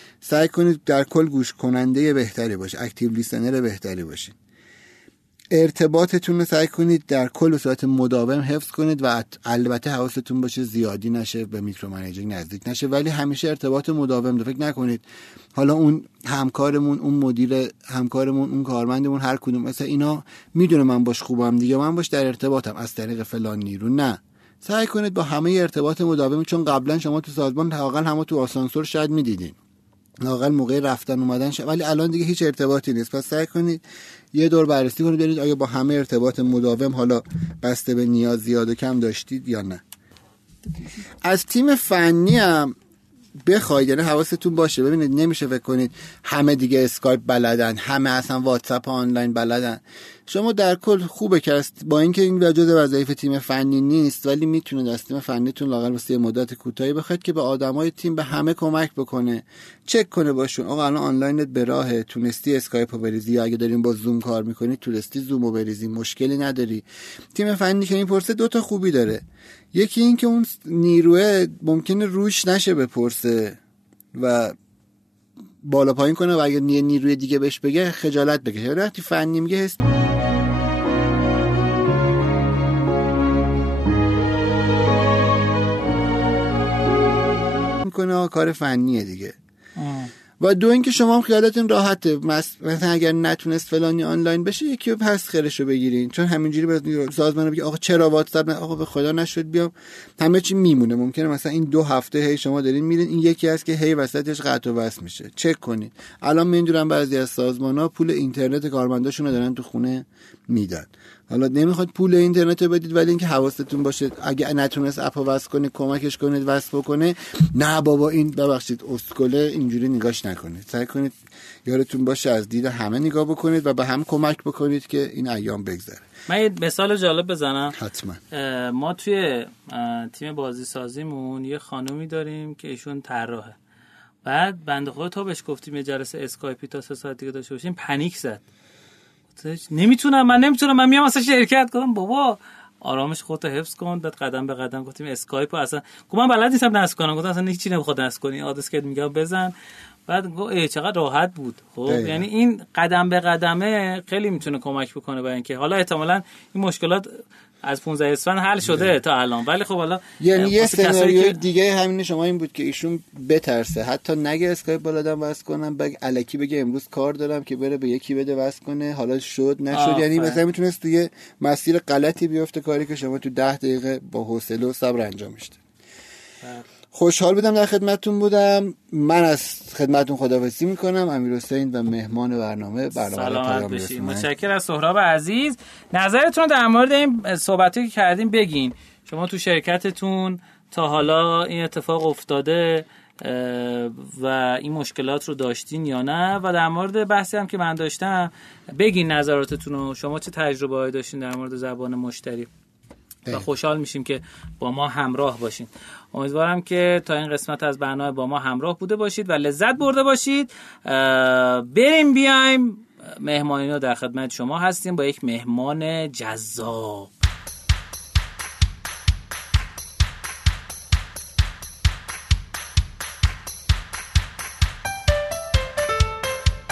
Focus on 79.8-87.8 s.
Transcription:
X:1
M:6/8
L:1/8
Q:3/8=60
K:F#
V:1 name="Violin section"
f f f f f f | e e e e e e | g6 | f6 |]
V:2 name="Violin section"
[cd] [cd] [cd] [cd] [cd] [cd] | c c c c c c | [Bd]6 | [cf]6 |]
V:3 name="Viola section"
C2 D E2 F | E D2 C2 z | G A2 c2 B | A2 G3 C |]
V:4 name="Grand piano"
B,,,3 [CDB]3 | C,,3 [CEG]3 | G,,3 [B,DG]3 | A,,,3 [CFG]3 |]
V:5 name="Cello section" clef=bass
B,,3 B,,3 | C,3 C,3 | G,,6 | A,,6 |]
V:6 name="Double bass section" clef=bass
B,,,3 B,,,3 | C,,3 C,,3 | G,,,6 | A,,,6 |]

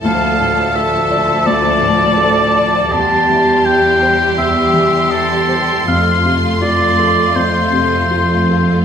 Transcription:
X:1
M:4/4
L:1/8
Q:1/4=82
K:F
V:1 name="Violin section"
a8 | c'8- | c'8 |]
V:2 name="Oboe"
f2 e2 d4 | a2 g2 e2 A2 | f z d2 c4 |]
V:3 name="Violin section"
A8 | G8 | F8 |]
V:4 name="Grand piano"
D,, A,, A d D,, A,, A d | E,, E, G c E,, E, G c | F,, C, F A F,, C, F A |]
V:5 name="Viola section" clef=bass
F,8 | G,8 | A,8 |]
V:6 name="Cello section" clef=bass
D,,8 | E,,8 | F,,8 |]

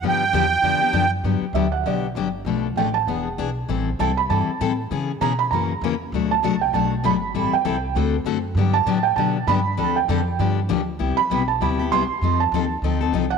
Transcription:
X:1
M:4/4
L:1/8
Q:"Swing" 1/4=197
K:Gmix
V:1 name="Felt piano"
z8 | [K:G] z2 e f d2 z2 | z2 g a f2 z2 | z2 a b a2 z2 |
z2 _b =b ^a2 z2 | z a2 g a2 b2- | b g3 z4 | z a2 g a2 b2- |
b g3 z4 | [K:Flyd] z b2 a b2 c'2- | c' a3 z3 ^f |]
V:2 name="Accordion"
g6- g z | [K:G] z8 | z8 | z8 |
z8 | z8 | z8 | z8 |
z8 | [K:Flyd] z8 | z8 |]
V:3 name="Steel-string acoustic guitar"
[D,F,B,DG] z [D,F,B,DG] z [D,F,B,DG] [B,DG] [D,F,B,DG] z | [K:G] [D,F,B,DG] z [D,F,B,DG] z [D,F,B,DG] z [D,F,B,DG] z | [B,,=F,A,DA] z [B,,F,A,DA] z [E,B,D^G] z [E,B,DG] z | [E,G,CEA] z [E,G,CEA] z [E,G,CEA] z [E,G,CEA] z |
[^C,E,B,^C^G] z [C,E,B,CG] z [C,E,^A,CF] z [C,E,A,CF] z | [B,,F,A,DF] z [B,,F,A,DF] z [B,,F,A,DF] z [B,,F,A,DF] z | [E,G,CEA] z [E,G,CEA] z [D,A,CFA] z [D,A,CFA] z | [D,F,B,DG] z [D,F,B,DG] z [D,F,B,DG] z [D,F,B,DG] z |
[D,=F,CDA] z [D,F,CDA] z [D,F,B,DG] z [D,F,B,DG] z | [K:Flyd] [C,G,B,EG] z [C,G,B,EG] z [C,G,B,EG] [B,EG] [C,G,B,EG] z | [F,C_EA] z [F,CEA] z [F,CEA] [CEA] [F,CEA] z |]
V:4 name="Upright bass" clef=bass
G,,2 E,,2 F,, z ^F,,2 | [K:G] G,, z D,,2 B,,,2 G,,,2 | B,,,2 A,,,2 E,,,2 B,,,2 | A,,,2 C,,2 G,, z A,,2 |
^C,2 B,,2 F,,2 E,,2 | D,,2 C,,2 B,,,2 G,,,2 | A,,, z C,,2 D,,2 F,,2 | G,,2 A,,2 B,,2 G,,2 |
D,,2 =F,,2 G,,2 D,,2 | [K:Flyd] C,, z B,,,2 D,,2 C,, z | F,,2 _E,,2 D,,2 C,,2 |]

